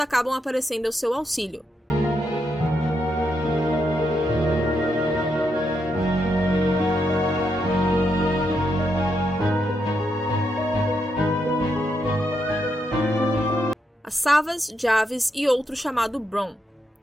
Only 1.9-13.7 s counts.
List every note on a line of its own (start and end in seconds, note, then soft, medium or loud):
1.90 2.51 D2 medium
1.90 2.58 D2 medium
1.90 2.30 G#3 medium
1.90 2.44 G#3 medium
1.90 2.62 G#3 soft
1.90 2.16 A#3 soft
1.90 2.16 F4 medium
1.90 2.30 F4 medium
1.90 2.44 F4 medium
1.90 2.16 G#4 soft
1.90 2.31 G#4 medium
1.90 2.19 A#4 medium
1.90 2.29 A#4 medium
1.90 2.62 A#4 medium
1.90 2.04 F5 medium
1.90 2.15 A#5 medium
2.04 2.49 F5 medium
2.17 2.59 A#3 soft
2.17 2.59 F4 soft
2.17 2.60 G#4 soft
2.17 2.61 B4 medium
2.31 2.60 G#4 soft
2.58 3.35 D#2 medium
2.58 4.25 D#2 medium
2.58 3.36 D#2 medium
2.58 3.83 D#3 medium
2.58 5.93 F#3 medium
2.58 5.93 A#3 medium
2.58 5.92 D#4 medium
2.58 5.93 D#4 medium
2.58 5.92 A#4 medium
2.58 3.44 A#4 medium
2.58 3.40 F#5 medium
2.89 3.34 A#3 soft
3.02 3.85 A#3 soft
3.02 3.85 D#4 medium
3.02 3.86 A#4 soft
3.17 3.62 A#4 medium
3.45 4.19 D#2 medium
3.45 4.20 D#2 medium
3.45 3.90 D#4 soft
3.45 5.14 G#4 medium
3.45 4.19 F5 medium
3.72 4.18 D#5 soft
3.88 4.71 A#3 medium
3.88 4.71 D#4 medium
3.88 4.71 A#4 medium
3.99 4.45 A#4 medium
4.20 4.28 F5 medium
4.26 5.04 D#2 medium
4.26 4.74 A#2 soft
4.26 5.53 D#5 medium
4.58 5.03 A#3 soft
4.72 5.52 A#3 soft
4.72 5.52 D#4 medium
4.72 5.53 A#4 soft
4.85 5.30 A#4 medium
5.11 5.86 D#2 medium
5.11 5.87 D#2 medium
5.11 5.56 D#4 soft
5.11 5.96 F#4 medium
5.39 5.84 D#5 medium
5.52 5.94 A#3 soft
5.52 5.93 D#4 soft
5.52 5.94 A#4 medium
5.52 5.74 C#5 medium
5.67 5.96 A#4 soft
5.74 5.96 F5 medium
5.94 6.71 F#1 medium
5.94 7.60 F#2 medium
5.94 6.70 F#2 medium
5.94 9.23 F#3 medium
5.94 6.37 A#3 soft
5.94 9.22 A#3 medium
5.94 6.36 D#4 soft
5.94 9.23 D#4 medium
5.94 9.22 D#4 medium
5.94 6.36 A#4 soft
5.94 9.35 A#4 medium
5.94 6.79 A#4 medium
5.94 6.79 D#5 medium
6.25 6.69 A#3 medium
6.38 7.20 A#3 medium
6.38 7.20 D#4 medium
6.38 7.21 A#4 soft
6.51 6.96 A#4 medium
6.79 7.56 F#1 medium
6.79 7.55 F#2 medium
6.79 7.25 D#4 medium
6.79 7.65 C#5 medium
6.79 7.65 F#5 medium
7.09 7.54 D#5 medium
7.21 8.06 A#3 medium
7.21 8.06 D#4 soft
7.21 8.06 A#4 medium
7.37 7.82 A#4 medium
7.64 8.41 F#1 medium
7.64 9.35 F#2 medium
7.64 8.41 F#2 medium
7.64 8.51 D#5 medium
7.64 8.68 A#5 medium
7.92 8.39 A#3 soft
8.07 8.93 A#3 medium
8.07 8.92 D#4 medium
8.07 8.93 A#4 medium
8.21 8.67 A#4 medium
8.50 9.29 F#1 medium
8.50 9.29 F#2 medium
8.50 8.97 D#4 medium
8.50 9.40 C#5 medium
8.79 9.27 D#5 medium
8.93 9.38 A#3 soft
8.93 9.38 D#4 soft
8.93 9.39 A#4 soft
8.93 9.38 G#5 medium
9.09 9.39 A#4 soft
9.39 9.48 G#1 medium
9.39 9.47 G#2 medium
9.39 11.13 G#2 medium
9.39 9.74 G#3 medium
9.39 12.88 B3 medium
9.39 9.48 B3 medium
9.39 12.88 D#4 medium
9.39 9.74 D#4 medium
9.39 9.48 D#4 medium
9.39 9.47 G#4 medium
9.39 9.85 B4 medium
9.39 9.74 B4 medium
9.39 11.18 A#5 medium
9.69 10.17 B3 medium
9.84 9.93 G#1 medium
9.84 9.92 G#2 medium
9.84 9.93 B3 soft
9.84 9.93 D#4 medium
9.84 9.94 G#4 soft
9.84 11.14 C#5 medium
9.99 10.47 G#4 medium
10.29 10.37 G#1 medium
10.29 10.37 G#2 medium
10.29 10.38 B3 soft
10.29 10.37 D#4 medium
10.29 10.38 G#4 medium
10.29 10.76 B4 soft
10.57 11.05 D#5 medium
10.73 10.82 G#1 medium
10.73 10.81 G#2 medium
10.73 10.82 B3 medium
10.73 10.81 D#4 medium
10.73 10.83 G#4 medium
10.87 11.34 B4 medium
11.16 11.25 G#1 medium
11.16 11.25 G#2 medium
11.16 11.64 D#3 soft
11.16 11.50 G#3 medium
11.16 11.25 B3 medium
11.16 11.24 D#4 medium
11.16 11.50 D#4 medium
11.16 11.27 G#4 medium
11.16 11.60 B4 medium
11.16 11.50 B4 medium
11.16 12.05 B5 medium
11.46 11.93 B3 soft
11.60 11.68 G#1 medium
11.60 11.68 G#2 medium
11.60 11.69 B3 soft
11.60 11.69 D#4 medium
11.60 11.71 G#4 soft
11.60 12.06 C#5 medium
11.75 12.22 G#4 medium
12.04 12.12 G#1 medium
12.04 12.12 G#2 medium
12.04 12.14 B3 medium
12.04 12.13 D#4 medium
12.04 12.14 G#4 medium
12.04 12.51 B4 medium
12.04 12.91 D#5 medium
12.04 12.21 C#6 medium
12.20 12.32 D#6 medium
12.32 12.79 D#5 medium
12.32 12.42 F6 medium
12.42 12.51 F#6 medium
12.49 12.57 G#1 soft
12.49 12.57 G#2 medium
12.49 12.58 B3 soft
12.49 12.58 D#4 soft
12.49 12.58 G#4 soft
12.49 12.59 G#6 medium
12.59 12.69 F#6 medium
12.63 12.92 B4 medium
12.67 12.79 F6 medium
12.78 12.91 D#6 medium
12.91 13.00 A1 medium
12.91 13.73 A2 medium
12.91 13.00 A2 medium
12.91 13.24 F3 medium
12.91 13.73 C4 medium
12.91 13.01 C4 medium
12.91 13.73 D#4 medium
12.91 13.00 D#4 medium
12.91 13.25 D#4 medium
12.91 13.01 F4 medium
12.91 13.25 C5 medium
12.91 13.36 D5 medium
12.91 13.73 D6 medium
13.20 13.67 C4 medium
13.35 13.44 A1 medium
13.35 13.43 A2 medium
13.35 13.43 C4 medium
13.35 13.43 D#4 medium
13.35 13.44 F4 soft
13.35 13.73 C5 medium
13.50 13.73 F4 medium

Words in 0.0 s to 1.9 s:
acabam aparecendo ao seu auxílio.